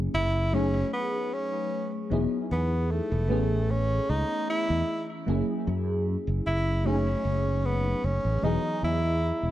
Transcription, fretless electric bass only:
0.14 F#1
2.11 E1
2.51 E2
3.12 E1
3.30 A1
4.09 C#2
4.70 E2
5.28 F#1
5.67 F#2
6.27 F#1
6.46 F#1
7.25 F#1
8.04 F#1
8.24 A1
8.43 E1
8.83 E2
9.43 E1

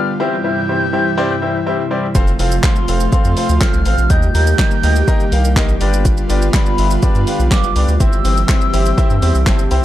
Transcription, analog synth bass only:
2.15 F1
2.39 F1
2.88 F1
3.13 F2
3.25 F2
3.49 D2
3.74 C2
3.86 A1
3.98 A#1
4.10 D#2
4.35 D#2
4.83 D2
5.32 C2
5.56 A#1
5.81 G1
6.30 G1
6.78 G1
7.03 G2
7.15 G2
7.39 B1
7.64 G1
7.76 C2
7.88 D2
8.00 G1
8.25 G1
8.74 G1
9.10 G2
9.23 E2
9.35 C2
9.46 G1
9.71 C2

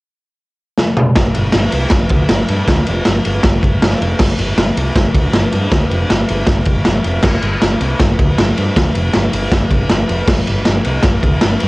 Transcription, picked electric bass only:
1.16 G1
1.36 G1
1.54 G1
1.73 C2
1.91 G1
2.11 D2
2.30 G1
2.49 G2
2.68 D2
2.88 F1
3.07 G1
3.26 G1
3.44 G1
3.63 G1
3.81 G1
4.01 F1
4.20 G1
4.39 G1
4.57 G1
4.77 C2
4.95 G1
5.14 D2
5.33 G1
5.53 G2
5.72 D2
5.91 F1
6.11 G1
6.30 G1
6.47 G1
6.66 G1
6.87 G1
7.06 F1
7.23 G1
7.43 G1
7.62 G1
7.81 C2
8.00 G1
8.19 D2
8.39 G1
8.58 G2
8.77 D2
8.96 F1
9.15 G1
9.33 G1
9.51 G1
9.71 G1
9.91 G1
10.09 F1
10.27 G1
10.48 G1
10.68 G1
10.86 C2
11.03 G1
11.23 D2
11.44 G1
11.63 G2

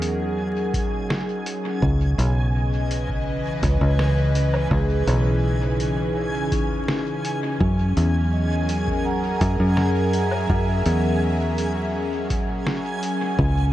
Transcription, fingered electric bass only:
Already playing: E2
0.92 A#2
1.82 C#2
2.18 B1
3.63 C#2
3.81 C#2
4.71 C#2
5.07 B1
6.70 E2
7.60 F#2
7.97 E2
9.41 F#2
9.60 F#2
10.49 F#2
10.86 E2
12.49 A#2
13.39 C#2

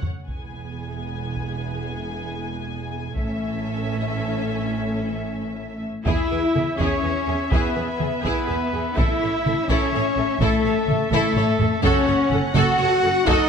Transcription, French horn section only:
0.27 G#3 E4
3.14 A3 C#4
6.05 E4
6.80 C#4
7.52 B3
8.25 B3
8.97 E4
9.68 C#4
10.40 A3
11.11 A3
11.82 C#4
12.56 F#4
13.26 D#4

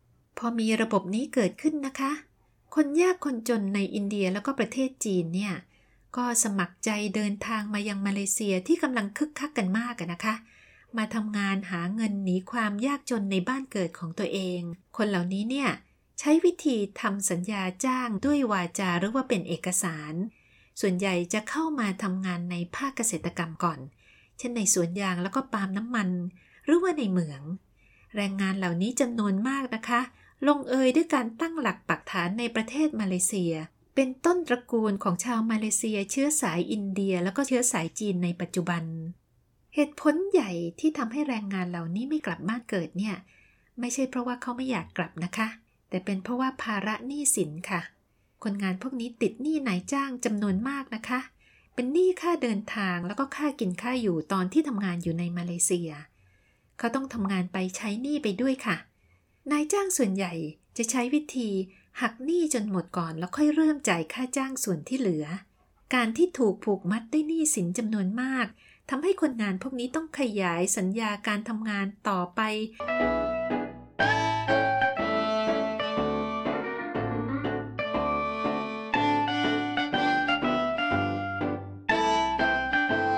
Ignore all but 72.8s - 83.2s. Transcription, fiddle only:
72.85 B3
73.99 E4
74.47 C#4
74.82 C#4
74.96 A3
75.81 A3
77.80 A3
78.92 D4
79.28 D4
79.78 D4
79.94 D4
80.27 D4
80.41 B3
80.76 D4
81.90 E4
82.38 C4
82.70 D4
82.88 C4

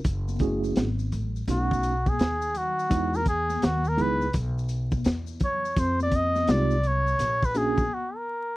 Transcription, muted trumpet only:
1.50 F#4
2.09 G#4
2.57 F#4
3.16 A#4
3.28 G#4
3.65 F#4
3.88 A#4
4.01 B4
5.44 C#5
5.79 C5
6.02 D5
6.15 D#5
6.51 D5
6.87 C#5
7.45 B4
7.57 G#4
7.94 F#4
8.16 A#4

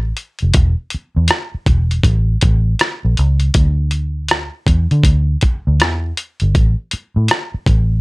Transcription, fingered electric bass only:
Already playing: A1
0.42 F1
0.56 E1
0.94 muted fingered electric bass stroke
1.16 E2
1.54 muted fingered electric bass stroke
1.68 E1
2.05 A1
2.44 A1
3.05 A#1
3.19 C#2
3.56 D2
4.68 E2
4.91 D3
5.05 D2
5.67 D2
5.82 E2
6.42 G1
6.56 A1
6.93 muted fingered electric bass stroke
7.16 A2
7.54 muted fingered electric bass stroke
7.68 A1

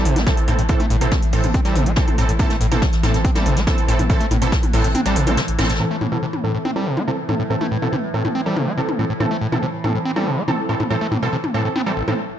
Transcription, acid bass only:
0.05 C3
0.16 A3
0.27 C3
0.48 A2
0.59 A2
0.69 A2
0.80 A3
0.90 A2
1.01 B2
1.12 C3
1.33 A2
1.44 A2
1.54 C4
1.65 G3
1.76 C3
1.86 A3
1.97 C3
2.18 A2
2.29 A2
2.39 A2
2.50 A3
2.61 A2
2.72 B2
2.82 C3
3.03 A2
3.14 A2
3.25 C4
3.35 G3
3.46 C3
3.57 A3
3.67 C3
3.88 A2
3.99 A2
4.10 A2
4.20 A3
4.31 A2
4.42 B2
4.52 C3
4.74 A2
4.84 A2
4.95 C4
5.06 G3
5.16 C3
5.27 A3
5.37 C3
5.59 A2
5.69 A2
5.80 A2
5.91 A3
6.01 A2
6.12 B2
6.23 C3
6.44 A2
6.55 A2
6.65 C4
6.76 G3
6.86 C3
6.97 A3
7.08 C3
7.29 A2
7.40 A2
7.50 A2
7.61 A3
7.71 A2
7.82 B2
7.93 C3
8.14 A2
8.25 A2
8.35 C4
8.46 G3
8.56 C3
8.67 A3
8.77 C3
8.99 A2
9.10 A2
9.20 A2
9.31 A3
9.41 A2
9.52 B2
9.63 C3
9.84 A2
9.95 A2
10.05 C4
10.16 G3
10.27 C3
10.37 A3
10.48 C3
10.69 A2
10.80 A2
10.90 A2
11.01 A3
11.12 A2
11.22 B2
11.33 C3
11.54 A2
11.65 A2
11.76 C4
11.86 G3
11.97 A1
12.08 A2

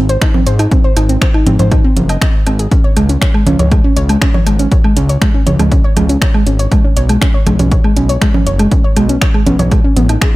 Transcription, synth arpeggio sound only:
0.09 C5
0.22 D#4
0.34 C4
0.47 C5
0.59 D#4
0.72 C4
0.84 C5
0.97 D#4
1.09 C4
1.22 C5
1.34 D#4
1.47 C4
1.59 C5
1.72 D#4
1.84 C4
2.09 D#5
2.22 D#5
2.47 C4
2.59 G#4
2.71 C#4
2.84 C#5
2.96 G#3
3.09 C#4
3.22 C#5
3.34 G#3
3.47 C#4
3.59 C#5
3.72 G#3
3.84 C#4
3.97 C#5
4.09 G#3
4.22 C#4
4.34 C#5
4.47 G#3
4.59 C#4
4.72 C#5
4.84 G#3
4.97 C#4
5.09 C#5
5.22 G#3
5.34 C#4
5.47 C#5
5.59 G#3
5.72 C#4
5.84 C#5
5.97 G#3
6.09 C#4
6.22 C#5
6.34 G#3
6.47 C#4
6.59 C#5
6.72 G#3
6.84 C#4
6.97 C#5
7.09 G#3
7.22 C#4
7.34 C#5
7.47 G#3
7.59 C#4
7.72 C#5
7.84 G#3
7.97 C#4
8.09 C#5
8.22 G#3
8.34 C#4
8.47 C#5
8.59 G#3
8.72 C#4
8.84 C#5
8.97 G#3
9.09 C#4
9.22 C#5
9.34 G#3
9.46 C#4
9.59 C#5
9.72 G#3
9.84 C#4
9.97 B3
10.09 D#4
10.22 G#4

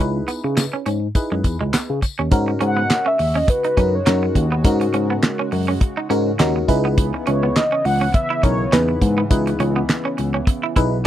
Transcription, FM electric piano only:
0.00 D#4 E4 G#4 B4
1.15 D#4 E4 G#4 B4
2.31 C#4 D#4 F#4 A#4
3.77 C#4 D#4 F#4 A#4
4.06 C#4 D#4 F#4 A#4
4.64 C#4 D#4 F#4 A#4
6.10 C#4 D#4 F#4 A#4
6.39 C#4 D#4 F#4 A#4
6.68 D#4 E4 G#4 B4
8.43 D#4 E4 G#4 A#4
8.72 D#4 E4 G#4 B4
9.30 D#4 E4 G#4 B4
10.76 D#4 E4 G#4 B4

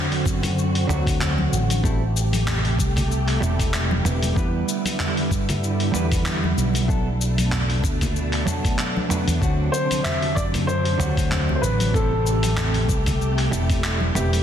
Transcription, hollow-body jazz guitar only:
Already playing: D3 F#3 A3 C4 F#4
0.87 D3 F#3 A3 C4 F#4
1.83 G3 A3 C4 E4 A4
3.40 G3 A3 C4 E4 A4
4.04 G3 A3 C4 E4 B4
4.34 G3 B3 D4 E4 B4
5.92 G3 B3 D4 E4 B4
6.88 F#3 A3 B3 D4 A4
8.45 F#3 A3 B3 D4 A4
9.09 F#3 A3 B3 D4 B4
9.39 D3 F#3 A3 C4 F#4
10.98 D3 F#3 A3 C4 F#4
11.94 G3 A3 C4 E4 A4
13.51 G3 A3 C4 E4 A4
14.15 G3 A3 C4 E4 B4

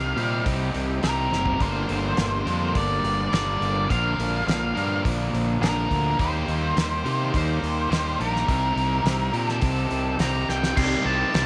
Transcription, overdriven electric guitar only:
Already playing: C3 G3 C4 D#4 G4
0.17 C3 G3 C4 D#4 G4
1.02 C3 G3 C4 D#4 G4
1.60 G2 D3 G3 A#3 D4 A#4
2.45 G2 D3 G3 A#3 D4 A#4
3.31 G2 D3 G3 A#3 D4 A#4
3.88 A#2 D3 F3 A#3 D4 A#4
4.75 A#2 D3 F3 A#3 D4 A#4
5.61 A#2 D3 F3 A#3 D4 A#4
6.18 D#3 G3 A#3 D#4 G4
7.04 D#3 G3 A#3 D#4 G4
7.90 D#3 G3 A#3 D#4 G4
8.47 C3 G3 C4 D#4 G4
9.33 C3 G3 C4 D#4 G4
10.19 C3 G3 C4 D#4 G4
10.76 C3 D#3 G3 C4 G4
11.05 C3 D#3 G3 C4 G4
11.33 C3 D#3 G3 C4 G4

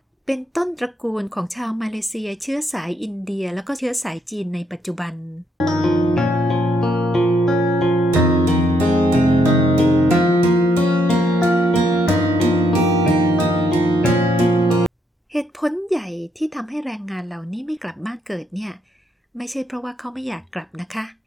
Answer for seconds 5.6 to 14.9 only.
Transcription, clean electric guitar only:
Already playing: G2 D#3 F3 A#3
5.67 D#4
5.84 F3
6.17 A#2 C#4
6.50 F3
6.83 A#3
7.15 F3
7.48 C#4
7.82 F3
8.15 F2 D#4
8.48 D#3
8.81 G#3
9.14 C3
9.46 D#4
9.79 D#3
10.11 F3 F4
10.44 A#3
10.77 C#4
11.10 A#3
11.42 F4
11.74 A#3
12.08 G2 D#4
12.40 F3
12.73 A#3
13.06 D#3
13.39 D#4
13.72 F3
14.04 A#2 C#4
14.40 F3
14.70 A#3

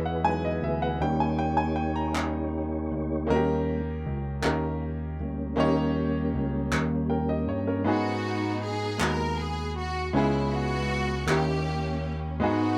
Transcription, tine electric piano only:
Already playing: E2
0.62 D2
1.00 D#2
2.91 D2
3.30 D#2
4.06 C#2
4.44 D#2
5.19 D2
5.58 D#2
6.34 C#2
6.72 D#2
7.47 G2
7.85 G#2
9.00 D#2
10.14 C#2
11.27 D#2
12.40 G#2

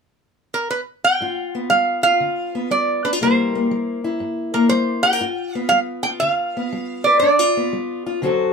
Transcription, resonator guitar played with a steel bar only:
0.54 A#4
0.71 B4
1.04 G5
1.70 F5
2.03 F5
2.71 D5
3.05 B4
3.23 C5
4.54 A#4
4.69 C5
5.03 G5
5.55 F5
5.69 F5
6.03 G5
6.20 F5
7.04 D5
7.19 D5

